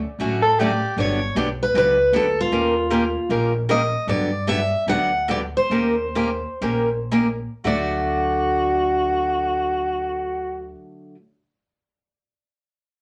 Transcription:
0.00 0.55 D5 medium
0.19 0.81 A1 medium
0.19 0.40 D3 medium
0.19 0.41 F#3 medium
0.19 0.41 A3 medium
0.19 0.41 C#4 medium
0.19 0.41 F#4 medium
0.42 0.60 A4 medium
0.59 0.70 D3 medium
0.59 0.70 F#3 medium
0.59 0.70 A3 medium
0.59 0.70 C#4 medium
0.59 0.70 F#4 medium
0.59 0.97 G4 medium
0.59 0.96 D5 medium
0.97 1.28 G1 medium
0.97 1.18 D3 medium
0.97 1.18 F#3 medium
0.97 1.19 B3 medium
0.97 1.19 D4 medium
0.97 1.19 G4 medium
0.97 1.35 C#5 medium
1.35 1.69 B1 medium
1.35 1.47 D3 medium
1.35 1.47 F#3 medium
1.35 1.47 B3 medium
1.35 1.47 D4 loud
1.35 1.48 G4 medium
1.63 1.77 B4 medium
1.74 2.07 C#2 medium
1.74 1.96 D3 medium
1.74 1.96 F#3 medium
1.74 1.96 B3 medium
1.74 1.96 D4 medium
1.74 1.96 G4 medium
1.74 2.12 B4 medium
2.12 2.46 D2 medium
2.12 2.25 D3 medium
2.12 2.25 F#3 medium
2.12 2.25 B3 medium
2.12 2.25 D4 medium
2.12 2.25 G4 medium
2.12 2.40 A4 medium
2.41 3.52 F4 medium
2.51 3.14 D#2 medium
2.51 2.73 D#3 medium
2.51 2.73 A#3 medium
2.51 2.73 C#4 medium
2.51 2.73 G4 medium
2.51 2.74 A#4 medium
2.90 3.02 D#3 medium
2.90 3.02 A#3 medium
2.90 3.02 C#4 medium
2.90 3.02 G4 medium
2.90 3.02 A#4 medium
3.29 3.92 A#1 medium
3.29 3.51 D#3 medium
3.29 3.51 A#3 medium
3.29 3.51 C#4 medium
3.29 3.51 G4 medium
3.29 3.52 A#4 medium
3.69 3.80 D#3 medium
3.69 3.80 A#3 medium
3.69 3.80 C#4 medium
3.69 3.81 G4 medium
3.69 3.80 A#4 medium
3.69 4.06 D#5 medium
4.07 4.71 G2 medium
4.07 4.29 D3 medium
4.07 4.29 F#3 medium
4.07 4.29 B3 medium
4.07 4.29 D4 medium
4.07 4.29 G4 medium
4.07 4.49 D5 medium
4.47 4.58 D3 medium
4.47 4.59 F#3 medium
4.47 4.59 B3 medium
4.47 4.59 D4 medium
4.47 4.59 G4 medium
4.47 4.85 E5 medium
4.86 5.53 D2 medium
4.86 5.09 D3 medium
4.86 5.09 F#3 medium
4.86 5.09 B3 medium
4.86 5.09 D4 medium
4.86 5.09 G4 medium
4.86 5.30 F#5 loud
5.28 5.40 D3 medium
5.28 5.40 F#3 medium
5.28 5.40 B3 medium
5.28 5.40 D4 medium
5.28 5.40 G4 medium
5.28 5.37 D5 medium
5.57 7.08 C5 medium
5.70 6.43 D#2 medium
5.70 5.94 D#3 medium
5.70 5.94 A#3 medium
5.70 5.95 C#4 medium
5.70 5.95 G4 medium
5.70 5.95 A#4 medium
6.15 6.28 D#3 medium
6.15 6.28 A#3 medium
6.15 6.28 C#4 medium
6.15 6.28 G4 medium
6.15 6.28 A#4 medium
6.61 7.44 A#1 medium
6.61 6.88 D#3 medium
6.61 6.88 A#3 medium
6.61 6.88 C#4 medium
6.61 6.88 G4 medium
6.61 6.88 A#4 medium
7.11 7.26 D#3 medium
7.11 7.26 A#3 medium
7.11 7.26 C#4 medium
7.11 7.26 G4 medium
7.11 7.26 A#4 medium
7.64 10.72 D2 medium
7.64 11.14 D3 medium
7.64 11.15 F#3 medium
7.64 11.15 A3 medium
7.64 10.72 F#4 medium
7.64 11.16 F#4 medium
7.64 10.75 D5 medium

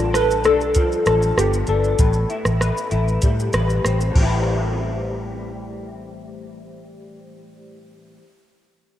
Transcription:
0.00 0.44 A1 medium
0.00 1.99 G2 medium
0.00 0.54 D3 medium
0.00 0.75 A3 medium
0.00 0.43 D4 medium
0.00 0.16 F4 medium
0.00 0.13 A4 medium
0.13 1.05 A4 medium
0.13 0.46 B4 loud
0.13 cross-stick medium
0.13 closed hi-hat medium
0.13 shaker medium
0.31 shaker medium
0.44 0.94 B1 medium
0.44 1.67 D4 medium
0.44 1.40 A4 loud
0.44 cross-stick medium
0.44 closed hi-hat soft
0.44 shaker soft
0.61 shaker soft
0.75 2.05 F3 medium
0.75 kick medium
0.75 closed hi-hat medium
0.75 shaker medium
0.92 shaker soft
1.06 1.31 A1 medium
1.06 1.99 A4 medium
1.06 cross-stick medium
1.06 closed hi-hat soft
1.06 shaker soft
1.22 shaker medium
1.37 1.62 G1 medium
1.37 3.84 B3 medium
1.37 1.52 G4 medium
1.37 cross-stick medium
1.37 closed hi-hat medium
1.37 shaker medium
1.53 shaker medium
1.67 1.93 G1 medium
1.67 2.05 D4 medium
1.67 3.81 A4 medium
1.67 closed hi-hat soft
1.67 shaker soft
1.84 shaker soft
1.99 2.24 A1 loud
1.99 4.10 A2 medium
1.99 2.60 B4 medium
1.99 kick loud
1.99 closed hi-hat medium
1.99 shaker medium
2.13 shaker soft
2.29 2.90 E4 medium
2.29 closed hi-hat soft
2.29 shaker soft
2.45 2.70 A1 medium
2.45 cross-stick medium
2.45 shaker soft
2.60 3.53 B4 medium
2.60 cross-stick medium
2.60 closed hi-hat medium
2.60 shaker medium
2.77 shaker medium
2.91 3.17 A1 medium
2.91 4.21 E4 medium
2.91 closed hi-hat soft
2.91 shaker soft
3.08 shaker soft
3.22 3.48 A2 medium
3.22 4.17 G3 medium
3.22 kick medium
3.22 closed hi-hat medium
3.22 shaker medium
3.40 shaker soft
3.53 3.78 A1 medium
3.53 4.22 B4 medium
3.53 cross-stick medium
3.53 closed hi-hat soft
3.53 shaker soft
3.70 shaker soft
3.85 4.10 A1 medium
3.85 4.19 C4 medium
3.85 cross-stick medium
3.85 closed hi-hat medium
3.85 shaker medium
4.01 shaker medium
4.11 8.17 A2 medium
4.11 8.21 E3 medium
4.16 8.18 A1 medium
4.16 8.23 G3 medium
4.16 8.26 C4 medium
4.16 kick medium
4.16 crash medium
4.22 8.28 E4 medium
4.22 8.31 B4 medium

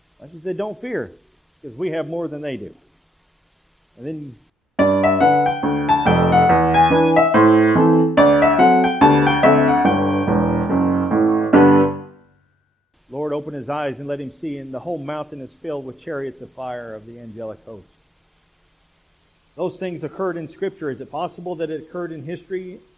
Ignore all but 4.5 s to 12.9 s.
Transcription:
4.79 5.15 G2 medium
4.79 5.00 D5 medium
5.04 5.18 E5 medium
5.20 5.44 D3 soft
5.20 5.44 D4 soft
5.20 5.45 B4 soft
5.20 5.42 F#5 medium
5.46 5.82 G5 medium
5.63 5.99 D2 medium
5.89 6.03 A5 medium
6.05 6.40 F1 medium
6.05 6.39 F2 medium
6.05 6.27 G5 medium
6.32 6.68 F#5 medium
6.49 6.85 E2 medium
6.74 7.10 G#5 medium
6.90 7.14 E3 soft
6.90 7.14 D4 soft
6.90 7.14 B4 soft
7.16 7.31 E5 medium
7.34 7.69 A2 medium
7.34 7.91 C5 medium
7.75 7.98 E3 soft
7.75 7.99 C4 soft
7.75 7.99 A4 medium
8.17 8.53 D2 medium
8.17 8.38 D5 medium
8.42 8.57 E5 medium
8.58 8.82 F#3 soft
8.58 8.82 C4 soft
8.58 8.82 A4 soft
8.58 8.80 F#5 medium
8.84 8.99 G5 medium
9.01 9.37 D2 medium
9.01 9.25 D3 soft
9.01 9.25 B3 soft
9.01 9.26 G4 soft
9.01 9.22 A5 medium
9.27 9.41 G5 medium
9.43 9.79 D2 medium
9.43 9.66 D3 soft
9.43 9.67 C4 soft
9.43 9.67 A4 soft
9.43 9.64 E5 medium
9.68 9.83 F#5 medium
9.84 10.19 G1 medium
9.84 10.18 G2 medium
9.84 11.13 G5 medium
10.27 10.59 E1 medium
10.27 10.59 E2 soft
10.69 11.01 F#1 medium
10.69 11.01 F#2 medium
11.11 11.42 A1 soft
11.11 11.42 A2 medium
11.53 11.79 G2 medium
11.53 11.80 D3 medium
11.53 11.79 B3 medium
11.53 11.80 D4 medium
11.53 11.80 G4 medium
11.53 11.80 B4 medium

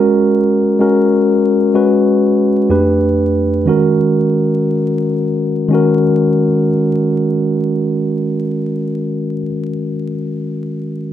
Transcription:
0.00 0.78 G#3 medium
0.00 0.79 C#4 medium
0.00 0.80 F#4 medium
0.00 0.80 A#4 medium
0.79 1.73 G#3 medium
0.79 1.73 C#4 medium
0.79 1.74 F#4 medium
0.79 1.74 A#4 medium
1.74 2.69 G#3 medium
1.74 2.69 C#4 medium
1.74 2.69 F#4 medium
1.74 2.70 B4 medium
2.69 3.67 F2 medium
2.69 3.67 A3 medium
2.69 3.67 D4 medium
2.69 3.67 G4 medium
2.69 3.67 B4 medium
3.66 5.66 D#3 medium
3.66 5.66 G#3 medium
3.66 5.67 C#4 medium
3.66 5.67 F#4 medium
3.66 5.68 A#4 medium
5.68 9.35 D#3 medium
5.68 9.36 G#3 medium
5.68 9.37 C#4 medium
5.73 9.39 F#4 medium
5.73 9.41 A#4 medium

